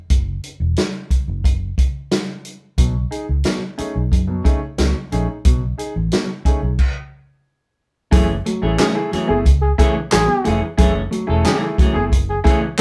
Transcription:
0.10 F#1, kick, closed hi-hat
0.44 closed hi-hat
0.60 E1
0.77 snare, closed hi-hat
1.10 muted fingered electric bass stroke, kick, closed hi-hat
1.28 F#1
1.44 F#1, kick, closed hi-hat
1.78 kick, closed hi-hat
2.11 snare, closed hi-hat
2.45 closed hi-hat
2.78 B1 B2 F#3, kick, closed hi-hat
3.11 D#4 G#4, closed hi-hat
3.29 C#2
3.44 B2 F#3, snare, closed hi-hat
3.78 A3 C#4 D#4 G#4, muted fingered electric bass stroke, closed hi-hat
3.94 B1 D#4 G#4
4.12 F#2 D#4 G#4, kick, closed hi-hat
4.27 B2 F#3
4.44 A3 C#4 D#4 G#4, kick, closed hi-hat
4.78 C#2 B2 F#3, snare, closed hi-hat
5.12 A#1 A3 C#4 D#4 G#4, closed hi-hat
5.28 D#4 G#4
5.45 B1 B2 F#3, kick, closed hi-hat
5.78 D#4 G#4, closed hi-hat
5.96 A1
6.12 B2 F#3, snare, closed hi-hat
6.45 A3 C#4 D#4 G#4, muted fingered electric bass stroke, kick, closed hi-hat
6.62 B1 D#4 G#4
6.79 kick, crash
8.11 F#1 E3 F#3 A3 C#4 E4 G#4, kick, closed hi-hat
8.30 muted clean electric guitar stroke
8.46 F#3 A3, muted clean electric guitar stroke, closed hi-hat
8.62 A1 E3 A3 C#4 E4 G#4
8.77 E3 A3 C#4 G#4, snare, clap, closed hi-hat
8.95 A3 E4 G#4, muted clean electric guitar stroke
9.11 E3 F#3 A3 C#4 G#4, muted clean electric guitar stroke, muted fingered electric bass stroke, closed hi-hat
9.28 F#1 A3 B3 E4 G#4, muted clean electric guitar stroke
9.46 C#2, kick, closed hi-hat
9.61 G#4, muted clean electric guitar stroke
9.78 E3 A3 C#4 E4 G#4, kick, closed hi-hat
9.96 muted clean electric guitar stroke
10.11 A1 F#3 G#4, muted clean electric guitar stroke, snare, clap, closed hi-hat
10.27 B3, muted clean electric guitar stroke
10.44 F1 E3 A3 C#4 E4 G#4, closed hi-hat
10.61 E4 G#4, muted clean electric guitar stroke
10.77 F#1 E3 F#3 A3 C#4 E4 G#4, kick, closed hi-hat
11.11 F#3 A3, muted clean electric guitar stroke, closed hi-hat
11.27 E1 A3 C#4 E4 G#4 A4
11.31 E3 A3
11.44 E3 A3 C#4 G#4, snare, clap, closed hi-hat
11.49 G#4
11.61 A3 E4 G#4, muted clean electric guitar stroke
11.77 E3 F#3 A3, muted clean electric guitar stroke, muted fingered electric bass stroke, kick, closed hi-hat
11.82 C#4 G#4
11.93 F#1 A3 B3 E4 G#4
11.98 muted clean electric guitar stroke
12.12 F#1, kick, closed hi-hat
12.29 G#4, muted clean electric guitar stroke
12.44 E3 A3 C#4 E4 G#4, kick, closed hi-hat
12.48 G#4
12.64 muted clean electric guitar stroke

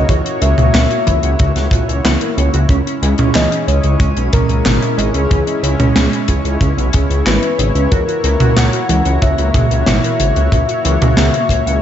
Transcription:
Already playing: A#3 E4 F#4 C#5 D#5
0.09 C#2 E3 F#4 C#5, kick, closed hi-hat
0.25 F#4, closed hi-hat
0.41 C#2 C#3 A#4 E5, closed hi-hat
0.58 C#2 F#4, closed hi-hat, mid tom
0.74 C#2 A#2 F#5, snare, clap, closed hi-hat
0.90 F#4, closed hi-hat
1.07 C#2 E3 C#5, kick, closed hi-hat
1.23 C#2 F#5, closed hi-hat
1.39 C#2 C#3 F#4, kick, closed hi-hat
1.56 C#2 F#4, snare, closed hi-hat
1.71 C#2 A#2 F#4, kick, closed hi-hat
1.88 C#2 C#5, closed hi-hat
2.05 C#2 E3 F#5, snare, clap, closed hi-hat
2.21 A#4, closed hi-hat
2.37 C#2 C#3 C#5, closed hi-hat
2.54 C#2 F#4, closed hi-hat
2.69 C#2 C#3 G#3 C#4 C#5, kick, closed hi-hat
2.86 C#4, closed hi-hat
3.02 C#2 G#3 E4, closed hi-hat
3.18 C#2 C#4, closed hi-hat, mid tom
3.35 C#2 E3 C#5 D#5, snare, clap, closed hi-hat
3.51 C#4, closed hi-hat
3.67 C#2 C#3 G#4 C#5, closed hi-hat
3.83 C#2 C#5, closed hi-hat
4.00 C#2 G#3 C#4, kick, closed hi-hat
4.16 B1 C#4, closed hi-hat
4.33 C#2 E3 C#4 A#4, kick, closed hi-hat, mid tom
4.49 C#2 G#4, closed hi-hat
4.65 G#1 C#3 C#5, snare, clap, closed hi-hat, mid tom
4.82 E4, closed hi-hat
4.98 G#1 G#3 G#4, closed hi-hat
5.14 C#2 C#4, closed hi-hat
5.30 C#2 E3 C#4, kick, closed hi-hat
5.47 C#4, closed hi-hat
5.63 C#2 C#3 E4, closed hi-hat
5.79 C#2 C#4, closed hi-hat, mid tom
5.96 C#2 G#3 C#5, snare, clap, closed hi-hat
6.12 C#4, closed hi-hat
6.28 C#2 E3 G#4, kick, closed hi-hat
6.44 C#2 C#5, closed hi-hat
6.61 C#2 C#3 C#4, kick, closed hi-hat
6.77 B1 C#4, closed hi-hat
6.93 C#2 G#3 C#4, kick, closed hi-hat
7.10 C#2 G#4, closed hi-hat
7.26 G#1 E3 B4 C#5, snare, clap, closed hi-hat
7.43 E4, closed hi-hat
7.59 G#1 C#3 G#4, closed hi-hat
7.75 C#2 C#4, closed hi-hat
7.91 C#2 E3 A#3 F#4 A#4, kick, closed hi-hat
8.08 F#4, closed hi-hat
8.24 C#2 C#3 A#4, closed hi-hat
8.40 C#2 F#4, closed hi-hat, mid tom
8.56 C#2 A#2 F#5, snare, clap, closed hi-hat
8.73 F#4, closed hi-hat
8.89 C#2 E3 C#5, closed hi-hat
9.05 C#2 F#5, closed hi-hat
9.22 C#2 C#3 F#4 E5, kick, closed hi-hat
9.38 C#2 F#4, closed hi-hat
9.54 C#2 A#2 F#4, kick, closed hi-hat, mid tom
9.71 C#2 C#5, closed hi-hat
9.86 G#1 E3 F#5, snare, clap, closed hi-hat, mid tom
10.04 A#4, closed hi-hat
10.20 G#1 C#3 C#5, closed hi-hat
10.36 C#2 F#4, closed hi-hat
10.52 C#2 A#2 F#4, kick, closed hi-hat
10.69 F#4, closed hi-hat
10.85 C#2 E3 A#4, closed hi-hat
11.01 C#2 F#4, closed hi-hat, mid tom
11.17 C#2 C#3 F#5, snare, clap, closed hi-hat
11.34 F#4, closed hi-hat
11.49 C#2 A#2 C#5, kick, closed hi-hat
11.66 C#2 F#5, closed hi-hat

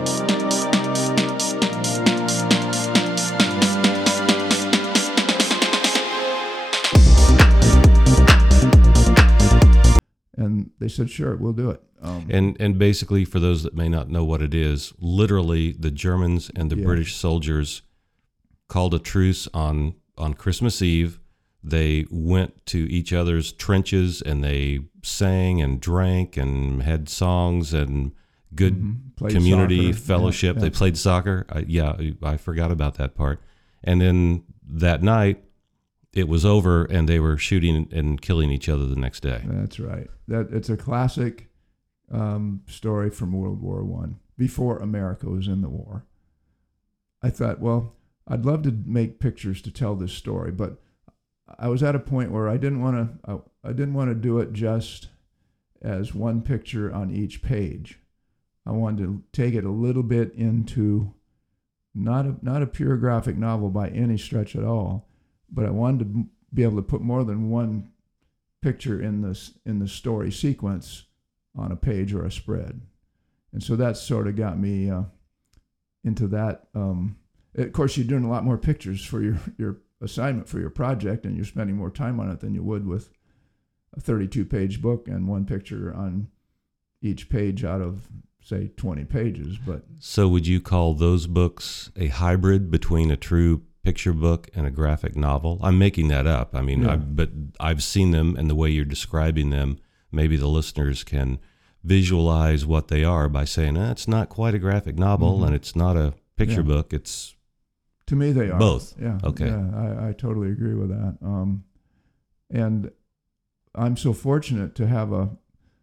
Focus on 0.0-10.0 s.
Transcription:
Already playing: C3 G3 D#4 A#4 D5
0.06 open hi-hat
0.17 closed hi-hat
0.29 snare, closed hi-hat
0.40 closed hi-hat
0.51 open hi-hat
0.62 closed hi-hat
0.73 snare, closed hi-hat
0.84 closed hi-hat
0.95 open hi-hat
1.06 closed hi-hat
1.18 snare, closed hi-hat
1.29 closed hi-hat
1.40 open hi-hat
1.62 A#2 F3 D4 F5, snare, closed hi-hat
1.73 closed hi-hat
1.84 open hi-hat
1.95 closed hi-hat
2.06 snare, closed hi-hat
2.17 closed hi-hat
2.28 open hi-hat
2.40 closed hi-hat
2.51 snare, closed hi-hat
2.62 closed hi-hat
2.73 open hi-hat
2.84 closed hi-hat
2.95 snare, closed hi-hat
3.06 closed hi-hat
3.17 open hi-hat
3.28 closed hi-hat
3.40 G2 G3 B4, snare, closed hi-hat
3.51 closed hi-hat
3.62 snare, open hi-hat
3.73 closed hi-hat
3.84 snare, closed hi-hat
3.95 closed hi-hat
4.06 snare, open hi-hat
4.18 closed hi-hat
4.29 snare, closed hi-hat
4.40 closed hi-hat
4.51 snare, open hi-hat
4.62 closed hi-hat
4.73 snare, closed hi-hat
4.84 closed hi-hat
4.95 snare, open hi-hat
5.17 F2 F3 C4 G#4 C5, snare, closed hi-hat
5.29 snare, closed hi-hat
5.40 snare, open hi-hat
5.51 snare, closed hi-hat
5.62 snare, closed hi-hat
5.73 snare, closed hi-hat
5.84 snare, open hi-hat
5.95 snare, closed hi-hat
6.73 snare
6.84 snare
6.95 C3 G3 D#4 A#4 D5, kick, closed hi-hat, crash
7.06 C2, closed hi-hat
7.17 C2, open hi-hat
7.28 C2, closed hi-hat
7.40 kick, clap, closed hi-hat
7.51 closed hi-hat
7.62 A#1, open hi-hat
7.73 C2, closed hi-hat
7.84 kick, closed hi-hat
7.95 closed hi-hat
8.06 C2, open hi-hat
8.17 C2, closed hi-hat
8.28 kick, clap, closed hi-hat
8.40 closed hi-hat
8.51 C2, open hi-hat
8.62 C2, closed hi-hat
8.73 F4 A#4 D5, kick, closed hi-hat
8.84 A#1, closed hi-hat
8.95 A#1, open hi-hat
9.06 A#1, closed hi-hat
9.17 kick, clap, closed hi-hat
9.29 closed hi-hat
9.40 G#1, open hi-hat
9.51 A#1, closed hi-hat
9.62 kick, closed hi-hat
9.73 closed hi-hat
9.84 A#1, open hi-hat
9.95 A#1, closed hi-hat

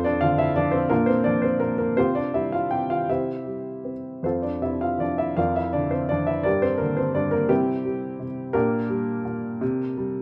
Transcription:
Already playing: F2 C4 F4 A4 C5
0.04 D4 D5
0.21 D3 F4 F5
0.38 E4 E5
0.56 F3 D4 D5
0.72 C4 C5
0.89 A#2 A#3 D4 F4 A#4
1.06 C4 C5
1.24 F3 D4 D5
1.42 C4 C5
1.60 A#2 A#3 A#4
1.78 A#3 A#4
1.96 C3 C4 F4 G4 C5
2.15 D4 D5
2.34 G3 E4 E5
2.52 F4 F5
2.71 C3 G4 G5
2.90 F4 F5
3.09 C3 E4 G4 C5 E5
3.46 G3
3.85 C4
4.23 F2 C4 F4 A4 C5
4.42 D4 D5
4.61 C3 E4 E5
4.81 F4 F5
4.99 F3 D4 D5
5.18 E4 E5
5.37 F2 F4 A#4 D5 F5
5.56 E4 E5
5.73 D3 D4 D5
5.91 C4 C5
6.09 F2 D4 D5
6.27 E4 E5
6.43 G2 D4 G4 A#4 D5
6.62 C4 C5
6.78 D3 A#3 A#4
6.97 C4 C5
7.14 G2 D4 D5
7.31 A#3 A#4
7.49 C3 G3 C4 E4 G4
7.85 G3
8.20 C3
8.53 A#2 A#3 D4 G4 A#4
8.89 G3
9.25 A#2
9.61 C3
9.97 G3

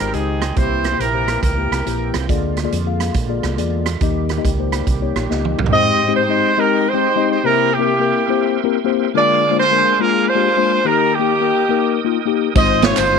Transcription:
Already playing: D#3 G#3 C4 D#4 G4 A#4 G5
0.00 G#1
0.13 C#2 G#3 C4 D#4 G4 G#4 D#5, closed hi-hat
0.42 cross-stick, closed hi-hat
0.56 C2 C3 E3 A#3 E4 G4 C5, kick, closed hi-hat
0.84 cross-stick, closed hi-hat
0.92 A#3 E4 G4 C5
0.99 A#1 E4 G4 A#4, closed hi-hat
1.14 A#3 E4 G4 C5
1.28 cross-stick, closed hi-hat
1.43 C#2 E4 G4 A#4, kick, closed hi-hat
1.57 A#3 E4 G4 A#4
1.71 C2, cross-stick, closed hi-hat
1.86 A#1 A#3 E4 G4 A#4, closed hi-hat
2.14 C2, cross-stick, closed hi-hat
2.28 D2 D3 G#3 A#3 F4 G#4 D5, kick, closed hi-hat
2.56 cross-stick, closed hi-hat
2.63 A#3 F4 G#4 D5
2.72 F2, closed hi-hat
2.85 A#3 F4 G#4 F5
3.00 cross-stick, closed hi-hat
3.14 A#1, kick, closed hi-hat
3.28 A#3 F4 G#4 D5
3.43 C2, cross-stick, closed hi-hat
3.57 E2 A#3 F4 G#4 D5, closed hi-hat
3.86 cross-stick, closed hi-hat
4.01 D#2 D#3 G3 A#3 D#4 G4 D#5, kick, closed hi-hat
4.29 cross-stick, closed hi-hat
4.37 A#3 D#4 G4 D#5
4.45 C#2, kick, closed hi-hat
4.59 A#3 D#4 G4 C5
4.72 cross-stick, closed hi-hat
4.87 C2, kick, closed hi-hat
5.01 A#3 D#4 G4 C#5
5.16 A#1, cross-stick, closed hi-hat
5.29 C#2 A#3 D#4 G4 D#5, snare
5.45 high tom
5.59 C2, mid tom
5.66 floor tom
5.71 G#2 G#3 C4 D#4 G4 C5 D#5 G5 C6
6.08 G#3 C4 D#4 G4 C5
6.17 D#4 G4 C5
6.29 G#3 C4 D#4 G4 D#5
6.57 G#3 C4 D#4 G4 A#4 D#5
6.89 D#4 G4 C5
6.94 G#3 C4 D#4 G4 C5
7.16 G#3 C4 D#4 G4 D#5
7.31 C5
7.44 C3 A#3 C4 E4 G4 A#4 C5 E5
7.73 A#3 E4 G4
7.79 A#3 C4 E4 G4 A#4
8.00 A#3 C4 E4 G4 A#4
8.29 A#3 C4 E4 G4 C5
8.64 A#3 C4 E4 G4 A#4
8.84 A#3 C4 E4 G4 C5
9.14 D3 G#3 A#3 D4 F4 G#4 A#4 D5 F5 G#5 D6
9.50 G#3 A#3 D4 F4 C5
9.58 F4 G#4 C5
9.71 G#3 A#3 D4 F4 A#4
9.99 G#3 A#3 D4 F4 G#4 A#4
10.29 F4 G#4 C5
10.35 G#3 A#3 D4 F4 G4
10.57 G#3 A#3 D4 F4 C5
10.85 D#3 A#3 D#4 G4 A#4 D#5 G5 D#6
11.14 A#3 D#4 G4
11.19 A#3 D#4 G4
11.41 A#3 D#4 A#4
11.69 A#3 D#4 A#4
12.04 A#3 D#4 F4
12.26 A#3 D#4 G4
12.55 G#1 G#2 G#3 C4 D#4 F4 C5 D#5 F5 G#5, kick, ride, tambourine
12.82 C#5, snare, ride, tambourine
12.90 G#3 C4 D#4 F4 C5
12.97 G1 D#4 F4 C5, clap, ride, tambourine
13.12 G#3 C4 D#4 F4 C5

